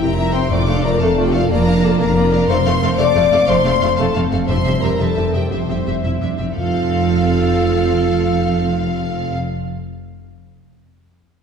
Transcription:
Already playing: harp F2 C3 C4 E4 C5
0.00 double bass section F1, cello section F2, clarinet C4, viola section C4 G4, french horn section A#4, harp E5, flute section E5, violin section G5 A#5
0.09 harp C6
0.17 viola section G3 E4, clarinet C4, violin section E5, harp E5, flute section E5
0.26 harp C5
0.32 clarinet C4, viola section C4 G4, harp E4, french horn section C5, flute section E5, violin section G5 C6
0.42 harp C4
0.50 double bass section F1, harp F2, timpani F2, cello section F2, viola section A3 F4, clarinet A3, violin section D5 D6, french horn section D5, flute section D5
0.59 harp F3
0.67 clarinet A3, harp D4, viola section D4 A4, flute section D5, violin section F5
0.75 harp F4
0.82 viola section A3 F4, clarinet A3, harp A4, french horn section A#4, violin section D5 A#5, flute section D5
0.91 harp D5
0.99 double bass section F1, cello section F2, clarinet A3, viola section D4 A4, french horn section A4, flute section D5, harp F5, violin section F5 A5
1.07 harp A5
1.16 viola section A3 F4, clarinet A3, violin section D5, flute section D5, harp F5
1.24 french horn section G4, harp D5, violin section G5
1.32 clarinet A3, viola section D4 A4, french horn section F4, harp A4, flute section D5, violin section F5
1.40 harp F4
1.49 double bass section F1, harp F2, cello section F2, viola section A#3 F4, clarinet A#3, french horn section A#4, flute section D5, violin section D5 A#5
1.57 harp F3
1.65 clarinet A#3, harp D4, viola section D4 A#4, flute section D5, violin section F5
1.74 harp F4
1.82 viola section A#3 F4, clarinet A#3, french horn section A4, harp A#4, flute section D5, violin section D5 A5
1.90 harp D5
1.98 double bass section F1, cello section F2, clarinet A#3, viola section D4 A#4, french horn section A#4, flute section D5, harp F5, violin section F5 A#5
2.07 harp A#5
2.15 clarinet A#3, viola section A#3 F4, flute section D5, violin section D5, harp F5
2.23 harp D5
2.32 clarinet A#3, viola section D4 A#4, harp A#4, flute section D5, violin section F5
2.40 harp F4
2.48 double bass section F1, harp F2, cello section F2, clarinet A3, viola section C4 A4, french horn section C5, violin section F5 C6, flute section F5
2.56 harp C3
2.65 double bass section F1, cello section F2, clarinet A3, harp C4, viola section C4 A4, flute section F5, violin section F5
2.73 harp F4
2.81 double bass section F1, cello section F2, clarinet A3, viola section C4 A4, harp A4, flute section F5, violin section F5
2.90 harp C5
2.98 double bass section F1, cello section F2, clarinet A3, viola section C4 A4, french horn section D5, harp F5, violin section F5 D6, flute section F5
3.06 harp A5
3.15 double bass section F1, cello section F2, clarinet A3, viola section C4 A4, harp F5, violin section F5, flute section F5
3.23 harp C5
3.31 double bass section F1, cello section F2, clarinet A3, viola section C4 A4, harp A4, flute section F5, violin section F5
3.40 harp F4
3.47 double bass section F1, harp F2, cello section F2, clarinet A3, viola section C4 A4, french horn section C5, violin section F5 C6, flute section F5
3.57 harp C3
3.64 double bass section F1, cello section F2, clarinet A3, harp C4, viola section C4 A4, violin section F5, flute section F5
3.74 harp F4
3.81 double bass section F1, cello section F2, clarinet A3, viola section C4 A4, harp A4, violin section F5, flute section F5
3.90 harp C5
3.97 double bass section F1, cello section F2, clarinet A3, viola section C4 A4, french horn section A4, violin section F5 A5, harp F5, flute section F5
4.07 harp A5
4.15 double bass section F1, cello section F2, clarinet A3, viola section C4 A4, harp F5, violin section F5, flute section F5
4.23 harp C5
4.31 double bass section F1, cello section F2, clarinet A3, viola section C4 A4, harp A4, violin section F5, flute section F5
4.40 harp F4
4.47 double bass section F1, harp F2, timpani F2, cello section F2, clarinet G3, viola section C4 G4, french horn section C5, violin section E5 C6, flute section E5
4.57 harp C3
4.65 double bass section F1, cello section F2, harp C4, viola section C4 G4, violin section E5
4.73 harp E4
4.80 double bass section F1, cello section F2, harp G4, french horn section A#4, violin section E5 A#5
4.84 viola section C4 G4
4.91 harp C5
4.99 double bass section F1, cello section F2, viola section C4 G4, french horn section A4, harp E5, violin section E5 A5
5.08 harp G5
5.16 double bass section F1, cello section F2, viola section C4 G4, violin section E5, harp E5
5.26 harp C5
5.34 double bass section F1, cello section F2, viola section C4 G4, harp G4, french horn section G4, violin section E5 G5
5.43 harp E4
5.52 double bass section F1, harp F2, cello section F2, clarinet G3, french horn section C4, viola section C4 G4, violin section C5 E5, flute section E5
5.61 harp C3
5.69 double bass section F1, cello section F2, viola section C4 G4, harp C4, violin section E5
5.78 harp E4
5.86 double bass section F1, cello section F2, viola section C4 G4, harp G4, violin section E5
5.96 harp C5
6.04 double bass section F1, cello section F2, viola section E4, violin section E5, harp E5
6.13 harp G5
6.21 double bass section F1, cello section F2, viola section D4, harp E5, violin section E5
6.30 harp C5
6.38 double bass section F1, cello section F2, viola section C4, harp G4, violin section E5
6.47 harp E4
6.55 double bass section F1, harp F2, cello section F2, timpani F2, viola section C4 A4, french horn section F4, clarinet A4, violin section F5, flute section F5
6.63 harp F3
6.70 harp C4
6.77 harp F4
6.84 harp A4
6.91 harp F5

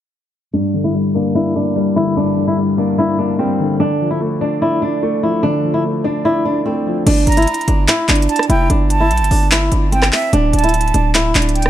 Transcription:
0.53 grand piano G2, nylon-string guitar D4
0.74 grand piano D3
0.84 nylon-string guitar E4
0.94 grand piano G3
1.14 grand piano A#3, nylon-string guitar D4
1.35 grand piano D4, nylon-string guitar E4
1.55 grand piano A#3, nylon-string guitar D4
1.76 grand piano G3
1.96 grand piano D3, nylon-string guitar E4
2.17 grand piano G2, nylon-string guitar D4
2.37 grand piano D3
2.48 nylon-string guitar E4
2.58 grand piano G3
2.78 grand piano A#3, nylon-string guitar D4
2.98 grand piano D4, nylon-string guitar E4
3.19 grand piano A#3, nylon-string guitar D4
3.39 grand piano G3, nylon-string guitar C4
3.60 grand piano D3
3.80 grand piano D3, nylon-string guitar D4
4.00 grand piano F3
4.11 nylon-string guitar E4
4.21 grand piano A3
4.41 nylon-string guitar D4, grand piano D4
4.62 nylon-string guitar E4, grand piano D5
4.82 nylon-string guitar D4, grand piano D4
5.03 grand piano A3
5.23 grand piano F3, nylon-string guitar E4
5.43 grand piano D3, nylon-string guitar D4
5.64 grand piano F3
5.74 nylon-string guitar E4
5.84 grand piano A3
6.04 grand piano D4, nylon-string guitar D4
6.25 nylon-string guitar E4, grand piano D5
6.45 nylon-string guitar D4, grand piano D4
6.66 grand piano A3, nylon-string guitar C4
6.86 grand piano F3
7.07 808-style bass G1, nylon-string guitar D4, closed hi-hat, crash
7.27 808-style bass G1, flute A#5, closed hi-hat
7.32 closed hi-hat
7.37 nylon-string guitar E4, closed hi-hat
7.42 closed hi-hat
7.47 closed hi-hat
7.54 closed hi-hat
7.61 closed hi-hat
7.68 808-style bass G1, nylon-string guitar D4, closed hi-hat
7.88 nylon-string guitar E4, clap, closed hi-hat
8.09 808-style bass G1, nylon-string guitar D4, clap, closed hi-hat
8.15 closed hi-hat
8.22 closed hi-hat
8.29 flute A5, closed hi-hat
8.36 cross-stick, closed hi-hat
8.43 closed hi-hat
8.49 808-style bass F1, nylon-string guitar E4, flute G5, closed hi-hat
8.70 808-style bass G1, nylon-string guitar D4, closed hi-hat
8.90 flute A5, closed hi-hat
9.00 nylon-string guitar E4
9.11 808-style bass A#1, closed hi-hat
9.17 808-style bass G1, closed hi-hat
9.24 closed hi-hat
9.31 808-style bass G1, nylon-string guitar D4, open hi-hat
9.51 nylon-string guitar E4, clap, closed hi-hat
9.72 808-style bass G1, nylon-string guitar D4, closed hi-hat
9.92 nylon-string guitar C4, flute G5, closed hi-hat
10.02 cross-stick, clap
10.13 flute E5, clap, open hi-hat
10.33 808-style bass D1, nylon-string guitar D4, closed hi-hat
10.53 808-style bass D1, flute A5, closed hi-hat
10.59 closed hi-hat
10.64 nylon-string guitar E4, closed hi-hat
10.69 closed hi-hat
10.74 closed hi-hat
10.81 closed hi-hat
10.88 closed hi-hat
10.94 808-style bass D1, nylon-string guitar D4, closed hi-hat
11.15 nylon-string guitar E4, clap, closed hi-hat
11.35 808-style bass D1, nylon-string guitar D4, clap, closed hi-hat
11.42 closed hi-hat
11.49 closed hi-hat
11.55 flute G5, closed hi-hat
11.62 cross-stick, closed hi-hat

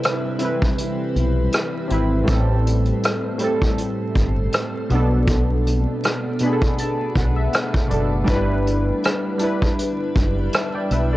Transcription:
Already playing: synth keys C3 C4 E4 A4 B4 D5, ambient pad G3 C4 E4 B4
0.03 cross-stick, closed hi-hat
0.39 synth keys E3 C4, closed hi-hat
0.43 synth keys E4 B4
0.62 kick
0.78 closed hi-hat
1.16 fingered electric bass B1, closed hi-hat
1.52 cross-stick, closed hi-hat
1.88 fingered electric bass G#1, synth keys C3 C4, closed hi-hat
1.92 synth keys E4 B4
2.24 synth keys A2 G3 C4, closed hi-hat
2.28 fingered electric bass A1, ambient pad A3 C4, synth keys A4, kick
2.67 closed hi-hat
2.85 closed hi-hat
3.03 cross-stick, closed hi-hat
3.38 synth keys A2 G3 C4, closed hi-hat
3.44 synth keys A4
3.62 kick
3.78 closed hi-hat
4.15 fingered electric bass G1, kick, closed hi-hat
4.52 cross-stick, closed hi-hat
4.89 fingered electric bass B1, synth keys B2 B3 D4, ambient pad A3 B3 D4, closed hi-hat
4.95 synth keys A4
5.27 kick, closed hi-hat
5.67 closed hi-hat
6.03 cross-stick, closed hi-hat
6.39 synth keys B2 B3, closed hi-hat
6.43 synth keys D4 G#4 B5
6.53 synth keys A4
6.62 kick
6.78 synth keys A5, closed hi-hat
7.16 fingered electric bass B1, synth keys F#5, kick, closed hi-hat
7.36 synth keys E5
7.53 synth keys F#5, cross-stick, closed hi-hat
7.74 kick
7.88 fingered electric bass F#1, synth keys B2 B3 D4 D5, closed hi-hat
7.93 synth keys A4
8.24 synth keys G3 D4, ambient pad G3 D4 E4 B4, kick, closed hi-hat
8.28 fingered electric bass G1, synth keys E4 B4
8.67 closed hi-hat
9.04 cross-stick, closed hi-hat
9.38 synth keys G3 D4 E4, closed hi-hat
9.44 synth keys B4
9.62 kick
9.79 closed hi-hat
10.16 fingered electric bass F#1, kick, closed hi-hat
10.53 synth keys E5 A5, cross-stick, closed hi-hat
10.75 synth keys D5 G5
10.91 fingered electric bass B1, synth keys B4 E5, closed hi-hat
11.13 synth keys D5

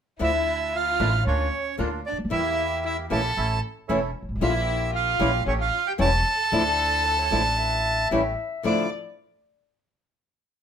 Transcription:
0.19 upright bass D2, nylon-string guitar D3 F3 A3 D4 E4, bandoneon F3 D4 E4, violin section E4
0.23 bandoneon E5
0.74 violin section F4, bandoneon F5
0.99 upright bass A1, nylon-string guitar D3 A#3 D4 F4, bandoneon F3 D4 E4
1.26 upright bass D2, bandoneon A#3 D4 F4 C#5, violin section C#4
1.78 upright bass D2, nylon-string guitar D3 A#3 D4 F4, bandoneon A#3 D4 F4
2.06 violin section D4, bandoneon D5
2.12 upright bass C#2
2.19 upright bass D2
2.25 upright bass D#2
2.30 upright bass E2, nylon-string guitar E3 G3 E4, bandoneon A#3 E4 G4 E5, violin section E4
2.85 violin section E4, bandoneon E5
3.09 upright bass A#1, nylon-string guitar E3 A3 C#4 E4, bandoneon A#3 E4 G4 A5, violin section A4
3.36 upright bass A1, bandoneon C#4 E4 A4
3.88 upright bass E1, nylon-string guitar E3 A3 C#4 E4, bandoneon C#4 E4 A4
4.23 upright bass G1
4.29 upright bass G#1
4.36 upright bass A1
4.40 upright bass A#1, nylon-string guitar D3 G3 D4 F4, bandoneon F3 A#3 G4 E5, violin section E4
4.92 violin section F4, bandoneon F5
5.19 upright bass A#1, nylon-string guitar E3 G3 C#4 E4, bandoneon A#3 F4 G4
5.46 upright bass A1, bandoneon A3 C#4 G4 C#5, violin section C#4
5.60 violin section F4, bandoneon F5
5.87 violin section G4, bandoneon G5
5.98 upright bass E1, nylon-string guitar E3 G3 C#4 E4, bandoneon A3 C#4 G4 A5, violin section A4
6.51 upright bass D2, nylon-string guitar D3 F3 A3 D4 E4, bandoneon F3 D4 E4, clarinet D5
7.06 clarinet A4
7.19 clarinet C#5
7.30 upright bass A1, nylon-string guitar D3 F3 A3 D4 E4, bandoneon F3 D4 E4
7.44 clarinet D5
7.57 clarinet E5
8.11 upright bass A1, nylon-string guitar E3 G3 C#4 E4, bandoneon A3 C#4 G4
8.63 upright bass D2, nylon-string guitar D3 F3 A3 D4 E4, bandoneon D4 E4 F4 D6, violin section D5, clarinet F5

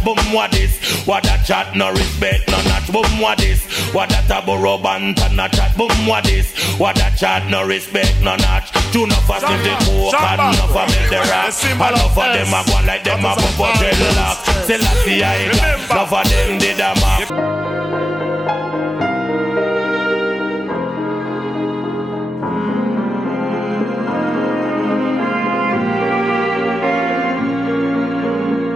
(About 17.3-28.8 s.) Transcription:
Already playing: sub bass G#1, upright piano G#2 D#4 F4 C5 F5 G5, viola F4
17.37 upright piano G#2 D#5
17.64 upright piano D#4 C5
17.92 upright piano F4 C5
18.20 upright piano D#4 C5
18.46 upright piano F4 C5 G#5
18.72 upright piano D#4 C5
18.99 upright piano C2 F5, sub bass C2, viola A#4
19.28 upright piano D#4 A#4
19.56 upright piano G4 A#4 D#5
19.84 upright piano D#4 A#4
20.10 upright piano G4 A#4
20.39 upright piano D#4 A#4
20.68 sub bass F1, upright piano F2 C5, viola G#4
20.97 upright piano D#4 G#4
21.25 upright piano F4 G#4
21.55 upright piano D#4 G#4
21.84 upright piano F4 G#4
22.12 upright piano D#4 G#4
22.41 sub bass F1, upright piano F2, viola G#3, ambient pad G#3 F4 C5
22.68 cello A#3, upright piano C4 G#4
22.97 viola G3, upright piano F4 G#4
23.24 viola F3, cello C4, upright piano C4 G#4
23.52 viola G#3, upright piano F4 G#4
23.80 viola A#3, upright piano C4 G#4
24.07 upright piano F2, cello D#4
24.36 upright piano C4 G#4
24.64 viola G#3, upright piano F4 G#4
24.90 upright piano C4 G#4, viola C4
25.19 viola A#3, cello F4, upright piano F4 G#4
25.45 viola G#3, upright piano C4 G#4
25.73 sub bass A#1, upright piano A#2, viola A#3, ambient pad A#3 F4 C#5, cello G4
26.00 upright piano C#4 A#4
26.28 upright piano F4 A#4
26.55 upright piano C#4 A#4
26.81 viola C#4, upright piano F4 A#4, cello F4
27.09 viola C4, upright piano C#4 A#4
27.37 upright piano A#2, viola A#3, cello C#4
27.67 upright piano C#4 A#4
27.93 viola A#3, upright piano F4 A#4
28.22 viola G#3, upright piano C#4 A#4
28.50 viola A#3, upright piano F4 A#4

